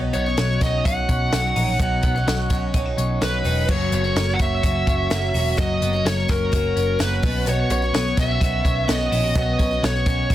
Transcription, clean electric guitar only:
0.00 1.78 B2 medium
0.00 0.14 B3 medium
0.15 0.26 B3 medium
0.26 0.61 C#4 soft
0.38 1.32 F#3 medium
0.62 1.08 C#4 medium
0.85 1.55 D#4 medium
1.09 2.02 C#4 medium
1.33 2.26 F#3 medium
1.56 2.74 D#4 medium
1.80 3.69 B2 medium
2.03 2.15 B3 medium
2.15 2.49 C#4 medium
2.27 3.21 F#3 medium
2.50 2.74 C#4 medium
2.74 2.85 C#4 medium
2.85 3.44 D#4 medium
2.97 3.92 C#4 medium
3.21 3.69 F#3 medium
3.45 3.74 D#4 medium
3.69 5.57 F#3 medium
3.93 4.04 B3 medium
4.04 4.38 C#4 medium
4.16 5.09 A#3 medium
4.39 4.86 C#4 medium
4.63 5.34 F#4 medium
4.87 5.82 C#4 medium
5.11 6.04 A#3 medium
5.34 6.52 F#4 medium
5.58 9.08 F#3 medium
5.82 5.94 B3 medium
5.94 6.28 C#4 medium
6.05 6.98 A#3 medium
6.29 6.76 C#4 medium
6.52 8.40 F#4 medium
6.76 7.50 C#4 medium
6.99 7.28 A#3 medium
7.23 7.46 B2 medium
7.47 9.34 B2 medium
7.70 8.17 C#4 medium
7.94 8.17 B3 medium
8.17 8.29 B3 medium
8.29 8.63 C#4 medium
8.40 9.11 F#4 medium
8.64 9.57 C#4 medium
8.88 9.82 B3 medium
9.12 9.24 E4 medium
9.24 10.29 F#4 medium
9.35 10.34 B2 medium
9.58 10.05 C#4 medium
9.83 10.34 B3 medium
10.06 10.34 C#4 medium
10.30 10.34 F#4 medium

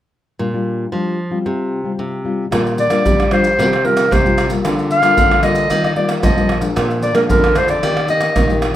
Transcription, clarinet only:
2.80 3.34 D5 loud
3.32 3.72 C5 medium
3.72 3.86 C5 medium
3.85 4.14 A#4 medium
4.12 4.52 C5 medium
4.92 5.41 F5 loud
5.43 5.81 D#5 medium
5.85 5.91 D#5 medium
5.97 6.09 D5 medium
6.24 6.61 D#5 medium
7.03 7.15 D5 medium
7.16 7.22 A#4 medium
7.30 7.59 A#4 medium
7.57 7.71 C5 medium
7.70 8.09 D5 medium
8.10 8.59 D#5 medium

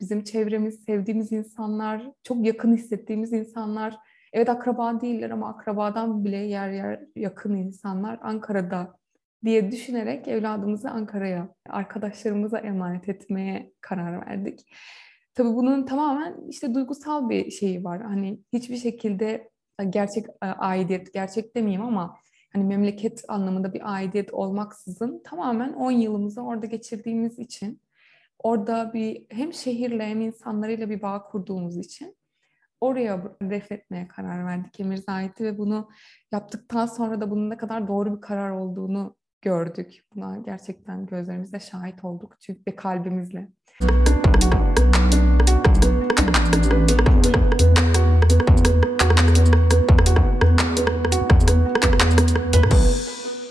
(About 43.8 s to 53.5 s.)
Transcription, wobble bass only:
43.80 44.15 B1 medium
44.24 44.58 B1 loud
44.77 45.56 B1 medium
45.65 45.99 B1 loud
46.18 46.37 B1 medium
46.36 47.05 A1 medium
47.06 47.41 E2 loud
47.59 48.39 E2 medium
48.48 48.82 E2 medium
49.00 49.80 E2 medium
49.89 50.23 E2 loud
50.41 51.21 E2 medium
51.30 51.64 E2 loud
51.83 52.53 E2 medium
52.53 52.65 E2 medium
52.63 52.70 G#2 loud
52.71 52.88 B1 loud

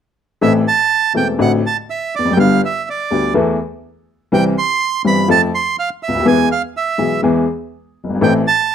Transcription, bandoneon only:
0.42 0.53 E5 medium
0.68 1.13 A5 medium
1.17 1.28 G5 medium
1.41 1.52 F#5 medium
1.66 1.77 A5 medium
1.90 2.15 E5 medium
2.15 2.33 D5 medium
2.33 2.38 G5 medium
2.39 2.62 F5 medium
2.65 2.89 E5 medium
2.90 3.34 D5 medium
4.34 4.44 G5 medium
4.58 5.02 C6 medium
5.07 5.28 B5 medium
5.31 5.41 A5 medium
5.55 5.76 C6 medium
5.79 5.90 F5 medium
6.03 6.27 E5 medium
6.27 6.49 G#5 medium
6.52 6.62 F5 medium
6.77 7.21 E5 medium
8.23 8.34 G5 medium
8.47 8.75 A5 medium

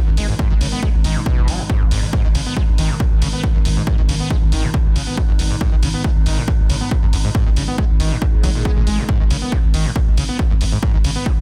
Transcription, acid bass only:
0.07 0.10 F#2 loud
0.17 0.27 G#3 medium
0.29 0.34 G#2 loud
0.39 0.49 G#2 loud
0.50 0.54 D#3 loud
0.61 0.67 C#3 loud
0.72 0.81 B3 loud
0.83 0.89 G#3 medium
1.04 1.17 D#3 medium
1.16 1.22 G#2 loud
1.26 1.49 B2 loud
1.48 1.61 F#3 loud
1.59 1.63 G#2 loud
1.70 1.83 G#2 medium
1.81 1.84 G#1 medium
1.91 2.01 G#2 medium
2.03 2.06 G#2 medium
2.13 2.23 G#2 loud
2.25 2.28 D#3 loud
2.35 2.41 C#3 loud
2.46 2.55 B3 loud
2.57 2.63 G#3 medium
2.78 2.91 D#3 loud
2.90 2.95 G#2 loud
3.00 3.04 B2 loud
3.22 3.28 C#3 loud
3.33 3.42 B3 medium
3.44 3.47 B2 medium
3.55 3.58 F#2 loud
3.65 3.69 F#2 medium
3.77 3.82 G#2 loud
3.87 3.96 G#2 loud
3.98 4.02 D#3 loud
4.09 4.15 C#3 loud
4.20 4.29 B3 loud
4.30 4.37 G#3 medium
4.52 4.65 D#3 loud
4.64 4.69 G#2 loud
4.74 4.78 B2 loud
4.96 5.02 C#3 loud
5.07 5.16 B3 loud
5.17 5.21 B2 medium
5.29 5.32 F#2 loud
5.39 5.43 F#2 medium
5.50 5.56 G#2 loud
5.61 5.70 G#2 loud
5.72 5.76 D#3 loud
5.83 5.89 C#3 loud
5.94 6.03 B3 loud
6.04 6.11 G#3 medium
6.26 6.39 D#3 loud
6.37 6.43 G#2 loud
6.48 6.52 B2 loud
6.69 6.76 C#3 loud
6.81 6.90 B3 loud
6.91 6.95 B2 medium
7.03 7.06 F#2 loud
7.13 7.17 F#2 medium
7.24 7.30 G#2 loud
7.35 7.44 G#2 loud
7.46 7.50 D#3 loud
7.57 7.63 C#3 loud
7.68 7.76 B3 loud
7.78 7.85 G#3 medium
8.00 8.13 D#3 loud
8.11 8.17 G#2 loud
8.22 8.26 B2 loud
8.43 8.50 F#3 loud
8.55 8.63 A#2 medium
8.65 8.71 B3 medium
8.77 8.82 A#2 loud
8.87 9.00 G#3 medium
8.98 9.04 G#2 medium
9.09 9.18 G#2 loud
9.20 9.24 D#3 loud
9.30 9.37 C#3 loud
9.42 9.54 B3 loud
9.52 9.59 G#2 loud
9.74 9.87 D#3 loud
9.85 9.91 G#2 loud
9.96 9.99 B2 loud
10.17 10.24 C#3 loud
10.29 10.37 B3 loud
10.39 10.43 B2 medium
10.51 10.54 F#2 loud
10.61 10.65 F#2 medium
10.72 10.78 G#2 loud
10.83 10.92 G#2 loud
10.94 10.97 D#3 loud
11.04 11.11 C#3 loud
11.16 11.28 B3 loud
11.26 11.32 G#2 loud

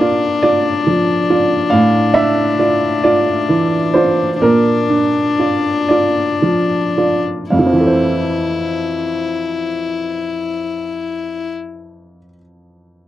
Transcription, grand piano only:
0.00 1.67 A#2 soft
0.00 0.25 A#3 soft
0.00 0.39 F4 soft
0.00 0.38 A#4 medium
0.00 0.39 D5 soft
0.43 0.82 F4 soft
0.43 1.29 D5 medium
0.87 1.54 F3 soft
1.30 1.68 F4 soft
1.30 1.68 D5 soft
1.70 4.38 A2 soft
1.70 2.11 F5 medium
2.14 2.86 D4 soft
2.14 2.99 E5 medium
2.59 2.99 F4 soft
2.59 3.00 D5 soft
3.04 3.45 F4 soft
3.04 3.90 D5 medium
3.49 4.22 E3 soft
3.94 4.37 F4 soft
3.94 4.37 C5 medium
3.94 4.38 D5 soft
4.42 7.48 A#2 soft
4.42 5.86 A#4 medium
4.89 5.69 D4 soft
5.39 5.86 F4 soft
5.39 5.86 D5 soft
5.88 6.39 F4 soft
5.88 6.96 D5 soft
6.42 7.30 F3 soft
6.98 7.48 F4 soft
6.98 7.48 D5 soft
7.50 12.18 F2 soft
7.50 12.16 F5 soft
7.59 12.25 F3 soft
7.66 12.30 C4 soft
7.73 12.33 E3 soft
7.80 12.37 A4 soft
7.87 12.40 C5 soft

